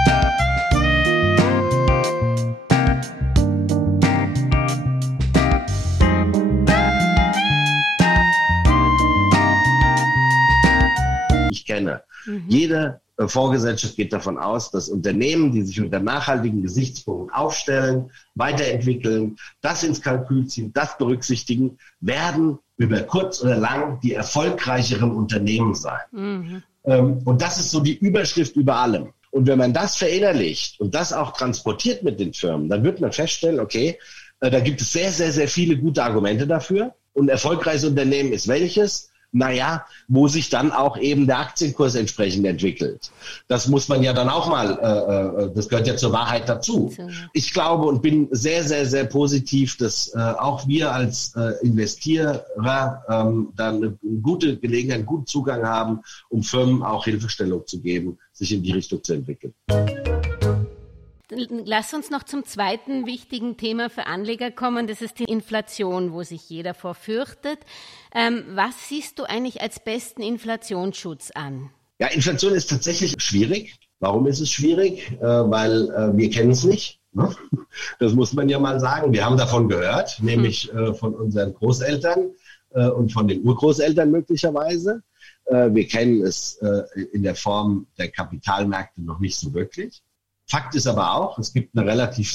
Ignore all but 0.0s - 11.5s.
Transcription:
0.00 0.19 C2 medium
0.00 0.43 G5 loud
0.06 0.27 C3 medium
0.06 0.27 A#3 medium
0.06 0.27 D#4 medium
0.06 0.27 G4 medium
0.06 snare loud
0.06 closed hi-hat medium
0.22 kick medium
0.38 0.54 C2 medium
0.38 0.73 F5 medium
0.38 closed hi-hat medium
0.56 snare soft
0.71 1.00 C2 medium
0.71 1.00 D#3 medium
0.71 1.01 A#3 medium
0.71 1.01 D4 medium
0.71 1.36 D#5 medium
0.71 kick medium
0.71 closed hi-hat medium
1.05 2.19 D#3 medium
1.05 2.19 A#3 medium
1.05 2.20 F4 medium
1.05 closed hi-hat medium
1.22 1.65 G2 medium
1.37 1.58 C3 medium
1.37 1.59 A#3 medium
1.37 1.59 D#4 medium
1.37 1.59 G4 medium
1.37 2.67 C5 medium
1.37 snare loud
1.37 closed hi-hat medium
1.71 2.00 C3 medium
1.71 closed hi-hat medium
1.88 2.09 A#3 soft
1.88 2.08 D#4 soft
1.88 2.08 G4 medium
1.88 kick medium
2.04 closed hi-hat medium
2.21 2.50 A#2 medium
2.37 closed hi-hat medium
2.70 2.90 C3 medium
2.70 3.00 C3 medium
2.70 2.91 A#3 medium
2.70 2.91 D#4 medium
2.70 2.91 G4 loud
2.70 snare loud
2.70 closed hi-hat medium
2.87 kick medium
3.03 closed hi-hat medium
3.21 3.35 C2 medium
3.36 3.80 G2 loud
3.36 3.65 D#3 medium
3.36 3.65 A#3 medium
3.36 3.66 D4 medium
3.36 kick medium
3.36 closed hi-hat medium
3.69 4.84 D#3 medium
3.69 4.84 A#3 medium
3.69 4.84 D4 medium
3.69 closed hi-hat medium
3.86 4.29 G2 medium
4.02 4.23 C3 medium
4.02 4.23 A#3 medium
4.02 4.23 D#4 medium
4.02 4.23 G4 medium
4.02 snare loud
4.02 closed hi-hat medium
4.35 4.79 C3 medium
4.35 closed hi-hat medium
4.51 4.73 A#3 soft
4.51 4.72 D#4 medium
4.51 4.72 G4 medium
4.51 kick medium
4.68 closed hi-hat medium
4.85 5.15 C3 medium
5.02 closed hi-hat medium
5.19 5.48 C2 medium
5.19 snare soft
5.34 5.55 C3 medium
5.34 5.55 A#3 medium
5.34 5.56 D#4 medium
5.34 5.56 G4 medium
5.34 snare loud
5.34 closed hi-hat medium
5.51 kick medium
5.68 5.83 G1 medium
5.68 open hi-hat medium
5.85 5.99 F1 medium
6.00 6.30 F2 medium
6.00 6.21 F3 medium
6.00 6.29 G3 medium
6.00 6.29 G#3 medium
6.00 6.21 C4 medium
6.00 6.30 D#4 medium
6.00 6.22 D#4 medium
6.00 6.22 G#4 medium
6.00 kick loud
6.00 closed hi-hat medium
6.33 7.48 G3 medium
6.33 7.48 G#3 medium
6.33 7.48 D#4 medium
6.33 closed hi-hat medium
6.50 6.94 C2 medium
6.67 6.87 F3 medium
6.67 6.88 C4 medium
6.67 6.88 D#4 medium
6.67 6.88 G#4 medium
6.67 7.31 F5 medium
6.67 snare loud
6.67 closed hi-hat medium
7.00 7.29 F3 medium
7.00 closed hi-hat medium
7.16 7.38 C4 soft
7.16 7.37 D#4 soft
7.16 7.36 G#4 medium
7.16 kick medium
7.33 7.97 G#5 medium
7.33 closed hi-hat medium
7.50 7.79 D3 medium
7.66 closed hi-hat medium
7.99 8.20 F3 medium
7.99 8.29 F3 medium
7.99 8.20 C4 medium
7.99 8.20 D#4 medium
7.99 8.21 G#4 medium
7.99 snare loud
7.99 closed hi-hat medium
8.03 8.64 A#5 loud
8.16 kick medium
8.33 closed hi-hat medium
8.49 8.64 F2 medium
8.65 9.10 C2 loud
8.65 8.86 C3 medium
8.65 8.94 A#3 medium
8.65 8.86 A#3 medium
8.65 8.95 D4 medium
8.65 8.86 D#4 medium
8.65 8.95 D#4 medium
8.65 8.87 G4 medium
8.65 kick loud
8.65 closed hi-hat medium
8.70 9.30 C6 medium
8.98 10.13 A#3 medium
8.98 10.13 D4 medium
8.98 10.14 D#4 medium
8.98 closed hi-hat medium
9.16 9.59 G2 medium
9.31 9.52 C3 medium
9.31 9.52 A#3 medium
9.31 9.53 D#4 medium
9.31 9.53 G4 medium
9.31 9.95 A#5 loud
9.31 snare loud
9.31 closed hi-hat medium
9.65 10.09 C3 medium
9.65 closed hi-hat medium
9.81 10.03 A#3 soft
9.81 10.02 D#4 soft
9.81 10.02 G4 soft
9.81 kick medium
9.97 11.00 A#5 loud
9.97 closed hi-hat medium
10.15 10.44 C3 medium
10.30 closed hi-hat medium
10.49 10.78 C2 medium
10.49 snare soft
10.63 10.85 C3 medium
10.63 10.85 A#3 medium
10.63 10.85 D#4 medium
10.63 10.85 G4 medium
10.63 snare loud
10.63 closed hi-hat medium
10.81 kick medium
10.96 11.13 C2 medium
10.96 11.35 F#5 medium
10.96 closed hi-hat medium
11.30 11.50 C2 medium
11.30 11.50 A#3 medium
11.30 11.50 D4 medium
11.30 11.50 D#4 medium
11.30 11.50 F5 medium
11.30 kick medium
11.30 closed hi-hat medium

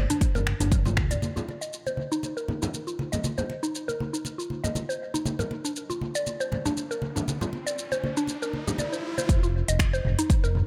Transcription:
0.10 0.21 D4 loud
0.10 closed hi-hat medium
0.10 high conga medium
0.10 shaker medium
0.21 kick loud
0.21 closed hi-hat soft
0.21 muted conga medium
0.21 shaker medium
0.35 0.54 G1 medium
0.35 0.42 A#4 loud
0.35 low conga medium
0.35 shaker soft
0.47 finger snap medium
0.47 high conga medium
0.60 0.98 G1 medium
0.60 0.67 D4 medium
0.60 closed hi-hat medium
0.60 low conga medium
0.60 shaker medium
0.72 kick loud
0.72 closed hi-hat soft
0.72 high tom medium
0.72 muted conga soft
0.72 shaker medium
0.85 0.96 F4 medium
0.85 high tom medium
0.85 high conga loud
0.85 low conga medium
0.85 shaker soft
0.97 1.17 D2 medium
0.97 finger snap medium
0.97 kick medium
0.97 mid tom medium
0.97 high conga medium
1.11 1.21 D5 loud
1.11 closed hi-hat medium
1.11 mid tom medium
1.11 muted conga medium
1.11 shaker medium
1.22 high conga loud
1.22 shaker medium
1.36 1.46 F4 medium
1.36 low conga loud
1.36 shaker soft
1.49 muted conga medium
1.61 1.72 D#5 medium
1.61 shaker medium
1.73 shaker medium
1.86 1.97 C5 loud
1.86 muted conga soft
1.86 shaker soft
1.97 high conga medium
2.12 2.23 D#4 loud
2.12 shaker medium
2.23 muted conga soft
2.23 shaker medium
2.37 2.43 A#4 medium
2.37 shaker soft
2.48 high conga medium
2.48 low conga medium
2.62 2.68 D#4 medium
2.62 low conga loud
2.62 shaker medium
2.74 muted conga soft
2.74 shaker medium
2.87 2.98 F4 medium
2.87 shaker soft
2.99 high conga medium
3.12 3.23 D#5 medium
3.12 muted conga medium
3.12 low conga medium
3.12 shaker medium
3.24 high conga loud
3.24 shaker medium
3.38 3.49 C5 loud
3.38 low conga medium
3.38 shaker soft
3.50 muted conga soft
3.63 3.74 D#4 medium
3.63 shaker medium
3.75 shaker medium
3.88 3.94 A#4 loud
3.88 muted conga soft
3.88 shaker soft
4.00 high conga medium
4.13 4.20 D#4 medium
4.13 shaker medium
4.25 muted conga soft
4.25 shaker medium
4.38 4.49 F4 medium
4.38 shaker soft
4.50 high conga medium
4.64 4.74 D#5 medium
4.64 low conga loud
4.64 shaker medium
4.75 muted conga soft
4.75 high conga loud
4.75 shaker medium
4.89 5.00 C5 medium
4.89 shaker soft
5.14 5.25 D#4 loud
5.14 muted conga soft
5.14 shaker medium
5.25 riser medium
5.25 high conga loud
5.25 shaker medium
5.39 5.46 A#4 loud
5.39 low conga loud
5.39 shaker soft
5.51 muted conga soft
5.65 5.71 D4 medium
5.65 shaker medium
5.76 shaker medium
5.90 6.00 F4 medium
5.90 muted conga soft
5.90 shaker soft
6.01 high conga medium
6.15 6.26 D5 loud
6.15 shaker medium
6.27 muted conga medium
6.27 shaker medium
6.40 6.51 C5 loud
6.40 shaker soft
6.52 high conga medium
6.52 low conga medium
6.66 6.76 D4 loud
6.66 low conga loud
6.66 shaker medium
6.77 muted conga soft
6.77 shaker medium
6.91 6.97 A#4 loud
6.91 shaker soft
7.02 high conga medium
7.16 7.22 D4 medium
7.16 muted conga soft
7.16 low conga loud
7.16 shaker medium
7.28 high conga loud
7.28 shaker medium
7.41 7.52 F4 medium
7.41 low conga loud
7.41 shaker soft
7.53 muted conga soft
7.67 7.77 D5 medium
7.67 shaker medium
7.78 shaker medium
7.92 8.03 C5 loud
7.92 muted conga soft
7.92 shaker soft
8.04 high conga medium
8.17 8.28 D4 loud
8.17 shaker medium
8.27 muted conga soft
8.27 shaker medium
8.42 8.48 A#4 loud
8.42 shaker soft
8.53 high conga medium
8.67 8.74 G4 medium
8.67 low conga loud
8.67 shaker medium
8.78 8.91 D5 medium
8.78 muted conga soft
8.78 high conga medium
8.78 shaker medium
8.93 9.03 C5 medium
8.93 shaker soft
9.18 9.28 C5 loud
9.18 muted conga soft
9.18 shaker medium
9.29 9.63 F1 loud
9.29 kick loud
9.29 closed hi-hat soft
9.29 shaker medium
9.43 9.53 F4 medium
9.43 shaker soft
9.68 10.00 F1 medium
9.68 9.79 D#5 loud
9.68 closed hi-hat medium
9.68 shaker medium
9.79 finger snap loud
9.79 kick loud
9.79 closed hi-hat soft
9.79 shaker medium
9.93 10.04 C5 loud
9.93 shaker soft
10.05 10.15 F1 loud
10.05 mid tom medium
10.19 10.30 D#4 loud
10.19 closed hi-hat medium
10.19 shaker medium
10.30 kick loud
10.30 closed hi-hat soft
10.30 shaker medium
10.44 10.62 F1 medium
10.44 10.50 A#4 loud
10.44 shaker soft
10.55 mid tom medium

